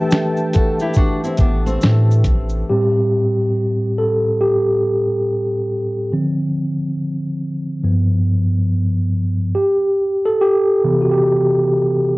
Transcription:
Already playing: tine electric piano E3 A3 D4 G4 B4, analog synth pad A4 E5 G5 A5
0.11 finger snap, snare, shaker
0.37 shaker
0.53 nylon-string guitar F#4 A4, kick, closed hi-hat, shaker
0.79 nylon-string guitar E4 G4, shaker
0.94 nylon-string guitar D4 F#4, kick, shaker
1.24 nylon-string guitar C4 E4, shaker
1.37 sub bass A1, nylon-string guitar B3 D4, kick, closed hi-hat, shaker
1.66 nylon-string guitar A3 C4, shaker
1.81 sub bass A2, finger snap, snare, shaker
2.11 shaker
2.24 sub bass A1, kick, closed hi-hat, shaker
2.49 shaker
2.69 tine electric piano A2 G3 C4 G4
3.98 tine electric piano A4
4.41 tine electric piano G4
6.12 tine electric piano D3 F3 C4
7.84 tine electric piano G2 F3 B3
9.55 tine electric piano G4
10.25 tine electric piano A4
10.41 tine electric piano G4
10.84 tine electric piano C3 E3 B3
11.02 tine electric piano F#4
11.11 tine electric piano G4

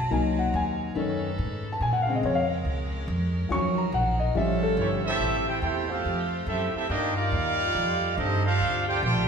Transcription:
Already playing: saxophone section F#3, grand piano A5
0.10 upright bass C2, grand piano F#3 A#3 D#4 G#5, saxophone section C4 D#4 A#4
0.39 grand piano F#5
0.54 upright bass D#2, grand piano G#5
0.95 upright bass F#2, grand piano D#3 A3 C#4, saxophone section C#4 A4 B4
1.39 upright bass G#2
1.72 grand piano A5
1.81 upright bass A#2, saxophone section G#3 C4 A#4, grand piano G#5
1.93 grand piano F#5
2.02 grand piano F5
2.07 grand piano C#3 G#3 C4
2.15 grand piano D#5
2.23 upright bass F2, grand piano C#5
2.35 grand piano F5
2.65 upright bass C#2
3.08 upright bass F2
3.49 upright bass D#2, grand piano F3 F#3 C#4 C#6, saxophone section F#3 D#4
3.78 grand piano A#5
3.92 upright bass A#1, grand piano F#5
4.20 grand piano D#5
4.35 upright bass A1, grand piano F3 G3 C#4 E5, saxophone section G3 C#4 F4 A4
4.63 grand piano A4
4.77 upright bass G1, trombone section E3 G3 C#4, trumpet section A3 E4 G4 C#5
5.05 trombone section A3 C4 E4, trumpet section C4 G4 A4 E5
5.19 upright bass A1, saxophone section A3 C4 F4 G4
5.47 trombone section C4 E4 G4, trumpet section E4 A4 C5 G5
5.61 upright bass E2, trombone section C4 E4 G4, trumpet section E4 A4 C5 G5
5.90 trombone section A3 C4 F4, trumpet section C4 G4 A4 F5
6.05 upright bass F2
6.46 upright bass F#2, trombone section A3 C4 E4, trumpet section C4 G4 A4 E5
6.74 trombone section A3 C4 E4, trumpet section C4 G4 A4 E5, muted upright bass stroke
6.88 upright bass G2, saxophone section D#3 A#3 F4 D5, trombone section G3 A#3 D#4, trumpet section A#3 D4 G4 D#5
7.15 trombone section G3 A#3 F4, trumpet section D#4 A#4 D5 F5
7.32 upright bass D#2
7.74 upright bass F2, saxophone section F3 A3 D#4 G4
8.17 upright bass G2, trombone section A3 C4 D#4, trumpet section C4 G4 A4 D#5
8.45 trombone section A3 D4 F4, trumpet section D4 A4 C5 F5
8.60 upright bass D2, saxophone section D3 C4
8.88 trombone section A3 D4 G4, trumpet section F4 C5 D5 G5
9.03 upright bass A#1, trombone section A3 D4 G4, trumpet section F4 C5 D5 G5

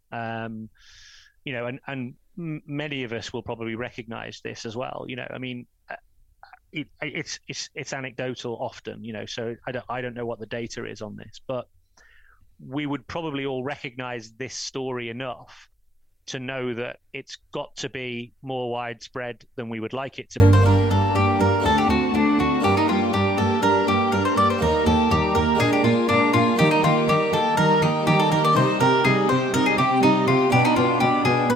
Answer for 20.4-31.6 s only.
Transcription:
Already playing: double bass section G1, harpsichord G2, cello section G2
20.40 viola section A#3, violin section D4, harpsichord A#4
20.53 harpsichord A#3, mandolin C5
20.61 harpsichord A#3 D4, violin section D4
20.66 cello section G2, harpsichord G2, viola section A#3, mandolin A#4, violin section G5
20.90 harpsichord G2, cello section G2, viola section G3, violin section A#3 A#5, mandolin A4
21.15 harpsichord G2, cello section G2, viola section A#3, violin section D4 G5, mandolin G4
21.40 harpsichord G2, cello section G2, viola section G3, violin section A#3 A#5, mandolin A#4
21.60 harpsichord A3 C4 D4
21.64 harpsichord D2, cello section D2, viola section A3, violin section D4 F#5, mandolin A4
21.78 mandolin G4
21.89 cello section D2, harpsichord D2, viola section C4, violin section F#4 A5, mandolin F#4
22.14 harpsichord D2, cello section D2, viola section A3, violin section D4 F#5, mandolin D4
22.39 cello section D2, harpsichord D2, viola section C4, violin section F#4 A5, mandolin F#4
22.60 harpsichord G2 A#3 D4, cello section G2, violin section D4 A#5, mandolin G4
22.65 viola section G3
22.77 mandolin D#4
22.88 harpsichord G2, cello section G2, viola section A#3, mandolin F4, violin section G4 G5
23.13 harpsichord G2, cello section G2, viola section G3, violin section D4 A#5, mandolin G4
23.38 harpsichord G2, cello section G2, viola section A#3, violin section G4 G5, mandolin A4
23.62 harpsichord G2, cello section G2, viola section G3, violin section D4 A#5, mandolin A#4
23.87 harpsichord G2, cello section G2, viola section A#3, violin section G4 G5, mandolin G4
24.12 harpsichord G2, cello section G2, viola section G3, violin section D4 A#5, mandolin A#4
24.25 mandolin C5
24.36 harpsichord G2, cello section G2, viola section A#3, violin section G4 G5, mandolin D5
24.50 mandolin C5
24.59 harpsichord D#2 A#3 D#4, cello section D#2, viola section G3, violin section D#4 A#5, mandolin A#4
24.86 harpsichord D#2, cello section D#2, viola section A#3, violin section G4 G5, mandolin A4
25.11 harpsichord D#2, cello section D#2, viola section G3, violin section D#4 A#5, mandolin G4
25.35 harpsichord D#2, cello section D#2, viola section A#3, violin section G4 G5, mandolin A#4
25.55 harpsichord G#3 A#3 D4
25.60 harpsichord A#2, cello section A#2, viola section G#3, violin section D4 A#5, mandolin G#4
25.73 mandolin G4
25.84 cello section A#2, harpsichord A#2, viola section A#3, mandolin F4, violin section F4 G#5
26.09 harpsichord A#2, cello section A#2, viola section G#3, mandolin D4, violin section D4 A#5
26.33 harpsichord A#2, cello section A#2, viola section A#3, mandolin F4, violin section F4 G#5
26.56 harpsichord D#3 A#3 D#4, cello section D#3, viola section G3, violin section D#4 A#5, mandolin G4
26.71 mandolin D#4
26.83 harpsichord D#3, cello section D#3, viola section A#3, mandolin F4, violin section G4 G5
27.08 harpsichord D#3, cello section D#3, viola section G3, violin section D#4 A#5, mandolin G4
27.33 harpsichord D#3, cello section D#3, viola section A#3, violin section G4 G5, mandolin A4
27.57 harpsichord D#3, cello section D#3, viola section G3, violin section D#4 A#5, mandolin A#4
27.82 harpsichord D#3, cello section D#3, viola section A#3, mandolin D#4, violin section G4 G5
28.07 cello section D#3, harpsichord D#3, viola section G3, violin section D#4 A#5, mandolin G4
28.20 mandolin A4
28.32 cello section D#3, harpsichord D#3, viola section A#3, violin section G4 G5, mandolin A#4
28.44 mandolin D5
28.53 cello section C3, harpsichord C3 C4 D#4, viola section G3, violin section D#4 D#5, mandolin C5
28.80 harpsichord C3, cello section C3, viola section C4, violin section G4 G5, mandolin A#4
29.05 harpsichord C3, cello section C3, viola section G3, violin section D#4 D#5, mandolin G#4
29.29 harpsichord C3, cello section C3, viola section C4, violin section G4 G5, mandolin C5
29.54 cello section C3, harpsichord C3, viola section G3, violin section D#4 D#5, mandolin A#4
29.66 mandolin G#4
29.78 cello section C3, harpsichord C3, viola section C4, mandolin G4, violin section G4 G5
30.02 cello section C3, harpsichord C3, viola section G3, mandolin D#4, violin section D#4 D#5
30.28 cello section C3, harpsichord C3, viola section C4, mandolin F4, violin section G4 G5
30.50 cello section B2, harpsichord B2 D4, viola section B3, violin section D4 B5, mandolin G4
30.65 mandolin D#4
30.76 harpsichord B2, cello section B2, violin section B3 G5, viola section D4, mandolin F4
31.00 harpsichord B2, cello section B2, viola section B3, violin section D4 B5, mandolin G4
31.25 harpsichord B2, cello section B2, violin section B3 G5, viola section D4, mandolin G#4
31.50 harpsichord B2, cello section B2, viola section B3, violin section D4 B5, mandolin B4

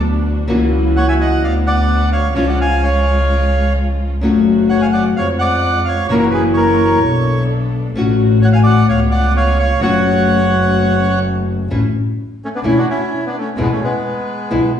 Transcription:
Already playing: double bass D2, string section B3 D4 F#4
0.47 double bass C#2, nylon-string guitar C#3 E3 A#3 C#4 F#4, string section A#3 E4 F#4
0.96 bandoneon C#5 F#5
1.08 bandoneon E5 G#5
1.21 bandoneon D#5 F#5
1.41 double bass D2, string section B3 D4 F#4, bandoneon D5 F5
1.67 bandoneon D5 F#5
2.12 bandoneon C#5 F5
2.33 double bass C#2, nylon-string guitar C#3 F3 G#3 C#4, string section G#3 C#4 F4, bandoneon C#5 F5
2.38 nylon-string guitar F4
2.48 bandoneon D5 F#5
2.61 bandoneon F5 G#5
2.83 bandoneon C#5 F5
4.21 double bass F#1, nylon-string guitar C#3 F#3 A3 C#4 F#4, string section A3 C#4 F#4
4.69 bandoneon C#5 F#5
4.81 bandoneon F5 G#5
4.92 bandoneon D5 F#5
5.15 double bass F2, string section C#3 F3 G#3, bandoneon C#5 F5
5.39 bandoneon D5 F#5
5.84 bandoneon C#5 F5
6.08 double bass F#1, nylon-string guitar C#3 E3 A#3 C#4, string section A#3 E4 F#4, bandoneon A#4 C#5
6.12 nylon-string guitar F#4
6.19 bandoneon F#4 A#4
6.31 bandoneon G#4 B4
6.54 bandoneon A#4 C#5
7.01 double bass B1, string section B3 D4 A4
7.95 double bass A1, string section A3 C#4 F#4, nylon-string guitar A3 C#4 F#4
8.42 bandoneon C#5 F#5
8.53 bandoneon F5 G#5
8.64 bandoneon D5 F#5
8.87 double bass C#2, string section B3 C#4 F4, bandoneon C#5 F5
9.11 bandoneon D5 F#5
9.37 bandoneon C#5 F5
9.59 bandoneon C#5 F5
9.80 double bass F#1, nylon-string guitar C#3 F#3 A3 C#4 F#4, string section A3 C#4 F#4, bandoneon C#5 F#5
11.70 double bass A1, nylon-string guitar E3 A3 C#4 E4
12.45 bandoneon A3 C#4
12.55 bandoneon B3 D4
12.63 double bass E1, nylon-string guitar E3 A3 C#4 E4, bandoneon C#4
12.68 bandoneon E4
12.78 bandoneon D4 F#4
12.89 bandoneon C#4 E4
13.26 bandoneon B3 D4
13.38 bandoneon A3 C#4
13.56 double bass E2, nylon-string guitar B2 E3 G#3 B3 E4, bandoneon G#3
13.62 bandoneon B3
13.71 bandoneon A3 C#4
13.82 bandoneon G#3 B3
14.50 double bass B1, nylon-string guitar B2 E3 G#3 B3 E4

